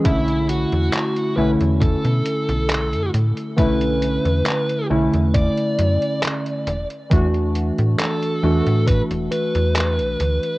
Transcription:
<<
  \new Staff \with { instrumentName = "Lead electric guitar" } { \time 4/4 \key b \minor \tempo 4 = 68 e'8 fis'4 b'8 a'4. r8 | b'4. r8 d''4 r4 | r4 a'4 b'8 b'4. | }
  \new Staff \with { instrumentName = "Synth keys" } { \time 4/4 \key b \minor <d a cis' e'>4. <d a cis' e'>8 r2 | <d a cis' e'>4. <d a cis' e'>8 r2 | <e a d' fis'>4. <e a d' fis'>8 r2 | }
  \new Staff \with { instrumentName = "FM bass" } { \clef bass \time 4/4 \key b \minor b,,8. e,16 r8 b,,16 e,8 b,16 r16 b,,8 fis,16 a,16 r16 | b,,8. e,16 r8 b,,16 e,8 r16 fis,16 r8. e,,16 r16 | e,8. a,16 r8 e,16 a,8 e,,16 r16 e,8 b,,16 d,16 r16 | }
  \new DrumStaff \with { instrumentName = "Drums" } \drummode { \time 4/4 <hh bd>16 hh16 hh16 hh16 <hc hh>16 hh8 hh16 <hh bd>16 hh16 hh16 hh16 <hc hh>16 hh16 hh16 hh16 | <hh bd>16 hh16 hh16 hh16 <hc hh>16 hh8 hh16 <hh bd>16 hh16 hh16 hh16 <hc hh>16 hh16 hh16 hh16 | <hh bd>16 hh16 hh16 hh16 <hc hh>16 hh8 hh16 <hh bd>16 hh16 hh16 hh16 <hc hh>16 hh16 hh16 hh16 | }
>>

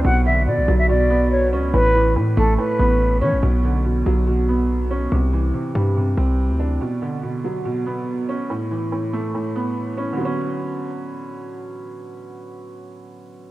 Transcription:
<<
  \new Staff \with { instrumentName = "Flute" } { \time 4/4 \key b \minor \tempo 4 = 142 fis''8 e''8 d''8. e''16 d''4 cis''8 r8 | b'4 r8 a'8 b'4. cis''8 | r1 | r1 |
r1 | r1 | r1 | r1 | }
  \new Staff \with { instrumentName = "Felt piano" } { \clef bass \time 4/4 \key b \minor b,8 d8 b,8 fis8 b,8 b4 cis'8 | a,8 e8 a,8 a8 a,8 b4 cis'8 | b,8 d8 b,8 fis8 b,8 b4 cis'8 | c8 e8 c8 g8 c8 c'4 d'8 |
b,8 d8 b,8 fis8 b,8 b4 cis'8 | a,8 e8 a,8 a8 a,8 b4 cis'8 | <d fis b cis'>1~ | <d fis b cis'>1 | }
  \new Staff \with { instrumentName = "808-style bass" } { \clef bass \time 4/4 \key b \minor b,,4 b,16 b,,16 b,,2 cis,8 | a,,4 a,8 a,,8 r8 a,,4 e16 a,,16 | b,,4. b,,2~ b,,8 | c,4 r8 g,4 c,8. d,8. |
r1 | r1 | r1 | r1 | }
>>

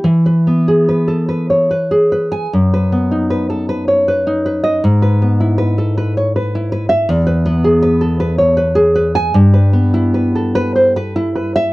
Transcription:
\new Staff \with { instrumentName = "Nylon-string guitar" } { \time 3/4 \key e \major \tempo 4 = 76 << { r2 r8. gis''16 | r2 r8. dis''16 | r2 r8. e''16 | r2 r8. gis''16 |
\key e \minor r2 r8. e''16 | } \\ { e16 b'16 b16 gis'16 b'16 a'16 b'16 cis''16 b'16 gis'16 b'8 | fis,16 b'16 b16 dis'16 b'16 a'16 b'16 cis''16 b'16 dis'16 b'8 | gis,16 b'16 b16 e'16 b'16 a'16 b'16 cis''16 b'16 e'16 b'8 | e,16 b'16 b16 gis'16 b'16 a'16 b'16 cis''16 b'16 gis'16 b'8 |
g,16 b'16 b16 e'16 b'16 a'16 b'16 c''16 b'16 e'16 b'8 | } >> }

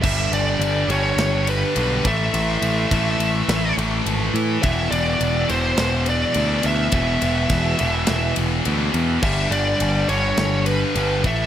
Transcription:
<<
  \new Staff \with { instrumentName = "Lead electric guitar" } { \time 4/4 \key g \mixolydian \tempo 4 = 104 e''8 d''4 cis''4 b'4 e''8~ | e''2~ e''8 r4. | e''8 d''4 c''4 d''4 e''8~ | e''2~ e''8 r4. |
e''8 d''4 cis''4 b'4 e''8 | }
  \new Staff \with { instrumentName = "Distorted electric guitar" } { \clef bass \time 4/4 \key g \mixolydian <g, d g>4. <g, d g>2 <a, e a>8~ | <a, e a>4 <a, e a>2~ <a, e a>8 r8 | <e, b, e>4. <e, b, e>2~ <e, b, e>8 | <e, b, e>4. <e, b, e>2~ <e, b, e>8 |
<g, d g>4. <g, d g>2 <a, e a>8 | }
  \new Staff \with { instrumentName = "Distorted electric guitar" } { \clef bass \time 4/4 \key g \mixolydian <g, d g>4. <g, d g>4. <g, d g>8 <a, e a>8~ | <a, e a>4 <a, e a>4. <a, e a>4 r8 | <e, b, e>4. <e, b, e>4. <e, b, e>4 | <e, b, e>4. <e, b, e>4. <e, b, e>4 |
<g, d g>4. <g, d g>4. <g, d g>8 <a, e a>8 | }
  \new Staff \with { instrumentName = "Picked electric bass" } { \clef bass \time 4/4 \key g \mixolydian g,,8 g,,8 g,,8 g,,8 g,,4 b,,8 a,,8 | a,,8 a,,8 a,,8 a,,8 a,,8 a,,8 gis,,8 a,8 | e,,8 e,,8 e,,8 e,,8 e,,4 d,8 d,8 | e,,8 e,,8 e,,8 e,,8 e,,8 e,,8 d,8 e,8 |
g,,8 g,,8 g,,8 g,,8 g,,4 g,,8 a,,8 | }
  \new DrumStaff \with { instrumentName = "Drums" } \drummode { \time 4/4 <cymc bd>8 cymr8 cymr8 cymr8 <cymr sn>8 cymr8 cymr8 <bd cymr>8 | cymr8 cymr8 <bd cymr>8 cymr8 <cymr sn>8 cymr8 cymr8 cymr8 | <bd cymr>8 cymr8 cymr8 cymr8 <cymr sn>8 cymr8 cymr8 cymr8 | <bd cymr>8 cymr8 <bd cymr sn>8 cymr8 <cymr sn>8 cymr8 cymr8 cymr8 |
<cymc bd>8 cymr8 cymr8 cymr8 <cymr sn>8 cymr8 cymr8 <bd cymr>8 | }
>>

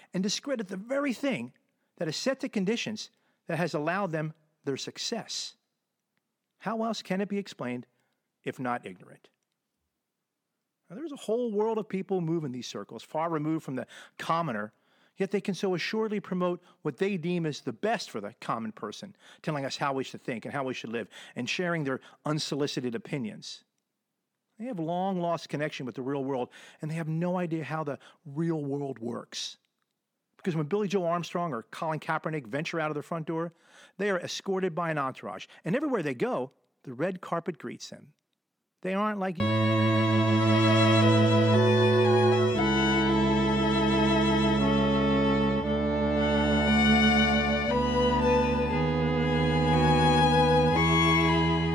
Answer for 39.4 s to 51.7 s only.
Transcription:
<<
  \new Staff \with { instrumentName = "Violin" } { \time 3/4 \key a \major \tempo 4 = 58 r8 e''4. a''8 gis''16 e''16 | fis''8 e''2~ e''8 | r8 fis''4. b''8 a''8 | r8 gis''4. cis'''8 b''8 | }
  \new Staff \with { instrumentName = "Violin" } { \time 3/4 \key a \major cis''4 cis''8 b'4. | a'2 a'4 | a'4 d''4 b'4 | gis'4 fis'8 b'8 gis'4 | }
  \new Staff \with { instrumentName = "Viola" } { \time 3/4 \key a \major e'2 fis'4 | e'4 e'4 cis'4 | d'4 a4 b4 | b2 e'4 | }
  \new Staff \with { instrumentName = "Cello" } { \clef bass \time 3/4 \key a \major a,2. | cis,2. | d,2 d,4 | dis,2 e,4 | }
>>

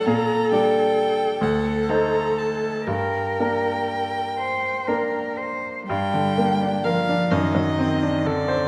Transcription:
<<
  \new Staff \with { instrumentName = "Violin" } { \time 6/8 \key g \minor \tempo 4. = 41 bes''8 g''4 fis''8 bes''8 a''8 | g''2~ g''8 r8 | g''4 f''8 ees''4 d''8 | }
  \new Staff \with { instrumentName = "Cello" } { \time 6/8 \key g \minor a'4. a'4. | bes'4. c''8 bes'8 c''8 | g4 f8 ees4 d8 | }
  \new Staff \with { instrumentName = "Grand piano" } { \time 6/8 \key g \minor bes,8 <g d' d''>4 d,8 <a ees' c''>4 | g,8 <bes d' bes'>4. <bes d' bes'>4 | g,16 d16 bes16 d'16 bes'16 d'16 fis,16 fis16 c'16 d'16 a'16 c''16 | }
>>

